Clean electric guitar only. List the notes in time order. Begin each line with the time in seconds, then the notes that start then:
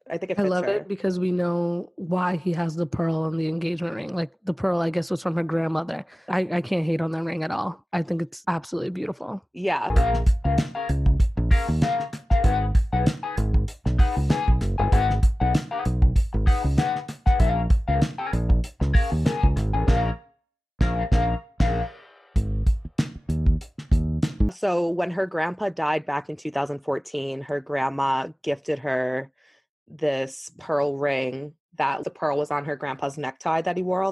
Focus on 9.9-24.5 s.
9.95 C#4 G#4 A#4 F5
10.27 muted clean electric guitar stroke
10.44 C#4 G#4 A#4 F5
10.58 muted clean electric guitar stroke
10.75 C#4 G#4 A#4 F5
10.89 muted clean electric guitar stroke
11.06 muted clean electric guitar stroke
11.37 muted clean electric guitar stroke
11.51 C#4 G#4 A#4 F5
11.68 muted clean electric guitar stroke
11.82 C#4 G#4 A#4 F5
12.13 muted clean electric guitar stroke
12.30 C#4 G#4 A#4 F5
12.43 D#4 G#4 B4 F#5
12.75 muted clean electric guitar stroke
12.93 D#4 G#4 B4 F#5
13.06 muted clean electric guitar stroke
13.23 D#4 G#4 B4 G#5
13.37 muted clean electric guitar stroke
13.54 muted clean electric guitar stroke
13.86 muted clean electric guitar stroke
13.98 D#4 G#4 B4 F#5
14.16 muted clean electric guitar stroke
14.30 D#4 G#4 B4 G#5
14.61 muted clean electric guitar stroke
14.78 D#4 G#4 B4 G#5
14.92 D#4 G#4 B4 F#5
15.23 muted clean electric guitar stroke
15.40 D#4 G#4 B4 F#5
15.54 muted clean electric guitar stroke
15.71 D#4 G#4 B4 F#5
15.85 muted clean electric guitar stroke
16.02 muted clean electric guitar stroke
16.33 muted clean electric guitar stroke
16.46 D#4 G#4 B4 F#5
16.64 muted clean electric guitar stroke
16.78 D#4 G#4 B4 F#5
17.09 muted clean electric guitar stroke
17.26 D#4 G#4 B4 F#5
17.39 C#4 G#4 A#4 F5
17.70 muted clean electric guitar stroke
17.88 C#4 G#4 A#4 F5
18.18 C#4 G#4 A#4 G#5
18.32 muted clean electric guitar stroke
18.49 muted clean electric guitar stroke
18.80 muted clean electric guitar stroke
18.93 C#4 G#4 A#4 F5
19.11 muted clean electric guitar stroke
19.25 C#4 G#4 A#4 G#5
19.56 muted clean electric guitar stroke
19.73 C#4 G#4 A#4 G#5
19.87 C#4 G#4 A#4 F5
20.81 C#4 G#4 A#4 F5
21.12 C#4 G#4 A#4 F5
21.60 C#4 G#4 A#4 F5